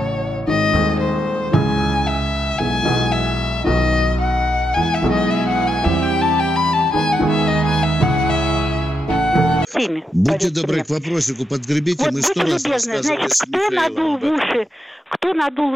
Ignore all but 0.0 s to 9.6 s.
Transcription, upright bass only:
Already playing: A1
0.47 G#1
0.73 D#2
1.53 C#2
2.60 B1
2.87 B1
3.68 B1
4.76 E2
5.02 B1
5.85 E2
6.94 D#2
7.21 D#2
8.01 C#2
9.08 A1
9.35 E1

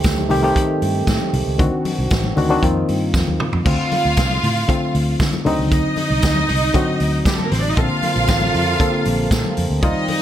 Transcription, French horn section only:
Already playing: D#3 A3 C4 G4
1.60 C4 D4 F#4
2.62 A#3 F4
7.76 C3 A#3 C4 A4
9.82 D#3 G3 F4

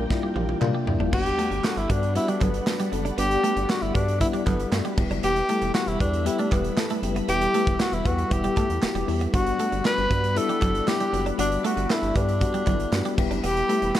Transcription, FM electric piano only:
Already playing: G3 A#3 D4 F4 G4
0.10 G3 A#3 D4 E4
0.35 G3 A#3 D4 G4
0.61 G3 A#3 D4 F4
0.86 G3 A#3 D4 E4
1.12 G3 B3 D4 F#4
1.38 G3 B3 D4 F#4
1.64 G3 B3 D4 A4
1.89 G3 B3 D4 F#4
2.15 G3 B3 D4 F#4
2.41 G3 B3 D4 A4
2.66 G3 B3 D4 F#4
2.92 G3 B3 D4 A4
3.17 G3 B3 D4 G4
3.43 G3 B3 D4 G4
3.69 G3 B3 D4 F#4
3.94 G3 B3 D4 F#4
4.20 G3 B3 D4 E4
4.46 G3 B3 D4 A4
4.72 G3 B3 D4 F#4
4.97 G3 B3 E4 G4
5.49 G3 B3 E4 A4
5.74 G3 B3 E4 G4
6.00 G3 B3 E4 G4
6.25 G3 B3 E4 G4
6.51 G3 B3 E4 G4
6.76 G3 B3 E4 A4
7.02 G3 B3 E4 G4
7.28 G3 B3 E4 G4
7.54 G3 B3 E4 G4
7.79 G3 B3 E4 F#4
8.04 G3 B3 E4 G4
8.30 G3 B3 E4 G4
8.56 G3 B3 E4 A4
8.82 G3 B3 E4 F#4
9.07 G3 B3 E4 G4
9.33 G3 B3 D4 F#4
9.58 G3 B3 D4 F#4
9.84 G3 B3 D4 F#4
10.10 G3 B3 D4 F#4
10.35 G3 B3 D4 E4
10.60 G3 B3 D4 F#4
10.86 G3 B3 D4 E4
11.12 G3 B3 D4 F#4
11.38 G3 B3 D4 F#4
11.64 G3 B3 D4 F#4
11.89 G3 B3 D4 A4
12.15 G3 B3 D4 G4
12.41 G3 B3 D4 F#4
12.66 G3 B3 D4 E4
12.92 G3 B3 D4 F#4
13.18 G3 B3 E4 G4
13.68 G3 B3 E4 G4
13.95 G3 B3 E4 G4

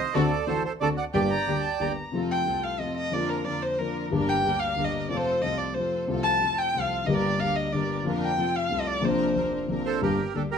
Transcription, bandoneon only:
Already playing: D#5
0.00 C5
0.13 A4 D5
0.47 A4 C5
0.65 A4 C5
0.81 A4 D5
0.97 D5 F#5
1.13 D5 G5
9.85 A4 C5
10.02 G4 A#4
10.35 D4 A4
10.51 G4 A#4

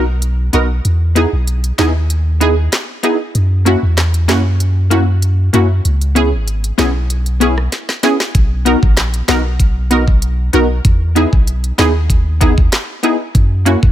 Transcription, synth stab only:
0.53 B3 D#4 F#4 A#4
1.15 B3 D#4 E4 G#4
1.78 B3 D#4 E4 G#4
2.40 B3 D#4 E4 G#4
3.03 B3 D#4 E4 G#4
3.65 A#3 C#4 E4 F#4
4.28 A#3 C#4 E4 F#4
4.90 A#3 C#4 E4 F#4
5.53 A#3 C#4 E4 F#4
6.15 B3 C#4 E4 G#4
6.78 B3 C#4 E4 G#4
7.40 B3 C#4 E4 G#4
8.03 B3 C#4 E4 G#4
8.65 B3 D#4 F#4 A#4
9.28 B3 D#4 F#4 A#4
9.90 B3 D#4 F#4 A#4
10.53 B3 D#4 F#4 A#4
11.15 B3 D#4 E4 G#4
11.78 B3 D#4 E4 G#4
12.40 B3 D#4 E4 G#4
13.03 B3 D#4 E4 G#4
13.65 A#3 C#4 E4 F#4

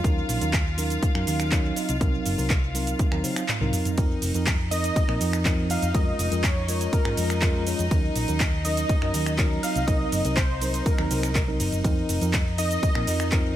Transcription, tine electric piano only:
0.04 F#3 C#4 D#4 A#4
0.41 F#3 C#4 D#4 A#4
0.77 F#3 C#4 D#4 A#4
1.14 F#3 C#4 D#4 A#4
1.51 F#3 C#4 D#4 A#4
1.76 F#3 C4 D#4 D#5
2.00 F#3 C4 D#4 A#4
2.37 F#3 C4 D#4 A#4
2.74 F#3 C4 D#4 A#4
3.11 F#3 C4 D#4 A#4
3.23 F#3 C4 D#4
3.60 F#3 C4 D#4 A#4
3.97 F3 C4 D#4 A#4
4.34 F3 C4 D#4 A#4
4.71 F3 C4 D#4 A#4
5.08 F3 C4 D#4 A#4
5.45 F3 C4 D#4 A#4
5.69 F3 C4 D#4 D#5
5.94 G#3 C#4 F4 A#4
6.31 G#3 C#4 F4 A#4
6.68 G#3 C#4 F4 A#4
7.05 G#3 C#4 F4 A#4
7.42 G#3 C#4 F4 A#4
7.66 G#3 C#4 F4 C#5
7.91 F#3 C#4 D#4 A#4
8.28 F#3 C#4 D#4 A#4
8.65 F#3 C#4 D#4 A#4
9.01 F#3 C#4 D#4 A#4
9.38 F#3 C#4 D#4 A#4
9.63 F#3 C4 D#4 D#5
9.87 F#3 C4 D#4 A#4
10.25 F#3 C4 D#4 A#4
10.61 F#3 C4 D#4 A#4
10.98 F#3 C4 D#4 A#4
11.10 F#3 C4 D#4 C5
11.47 F#3 C4 D#4 A#4
11.84 F3 C4 D#4 A#4
12.21 F3 C4 D#4 A#4
12.58 F3 C4 D#4 A#4
12.95 F3 C4 D#4 A#4
13.32 F3 C4 D#4 A#4

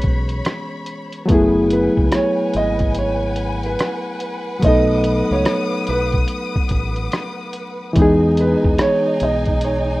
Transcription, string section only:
Already playing: C#5 B5
1.28 B4 F#5 G#5
4.63 D#6
7.96 D#4 G#5

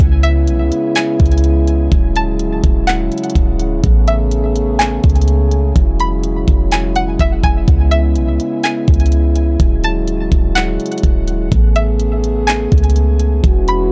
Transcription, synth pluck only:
0.23 E5
0.96 G#5
2.16 A5
2.87 F#5
4.08 E5
4.79 G#5
6.00 B5
6.72 G#5
6.96 F#5
7.20 E5
7.44 G#5
7.91 E5
8.64 G#5
9.84 A5
10.55 F#5
11.76 E5
12.47 G#5
13.68 B5

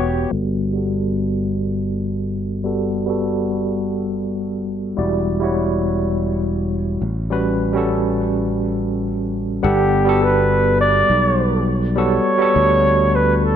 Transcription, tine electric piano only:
Already playing: B3 F#4 G4 B4 C#5 F#5
0.31 G3 B3 F#4
0.73 G3 B3 F#4 A4
2.64 G3 B3 F#4 A4
3.06 G3 B3 F#4
3.10 A4
4.97 G3 E4 F#4 D5
5.40 G3 E4 F#4
5.44 C#5
7.30 G3 C#4 F#4 B4
7.73 G3 C#4 F#4
7.77 A4
9.62 G3 B3 A4 F#5
10.05 G3 B3 F#4
10.09 A4
11.96 G3 B3 F#4 A4
12.38 G3 B3 F#4 A4

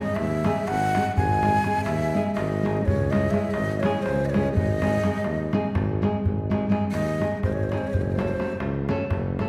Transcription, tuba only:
0.17 D#2
0.67 G#1
1.18 G#1
1.86 D#2
2.37 G#1
2.87 C#2
3.55 G#1
4.06 C#2
4.57 G#1
5.24 D#2
5.74 G#1
6.25 G#1
6.92 D#2
7.43 G#1
7.93 F#1
8.60 C#2
9.11 F#1

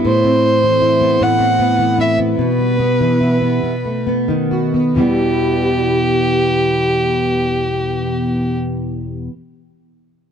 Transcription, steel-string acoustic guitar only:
Already playing: E3 G3 B3 E4
0.05 A2
0.24 C4
0.64 E3
0.81 E4
1.01 B3
1.21 A2
1.39 C4
1.59 B3
1.79 E3
1.98 E4
2.19 B3
2.39 B2
2.58 G3
2.79 B3
3.00 E3
3.20 E4
3.41 B3
3.63 B2
3.85 A3
4.07 B3
4.28 D#3
4.51 F#4
4.74 B3
4.95 E2 B2 E3
4.99 G3 B3

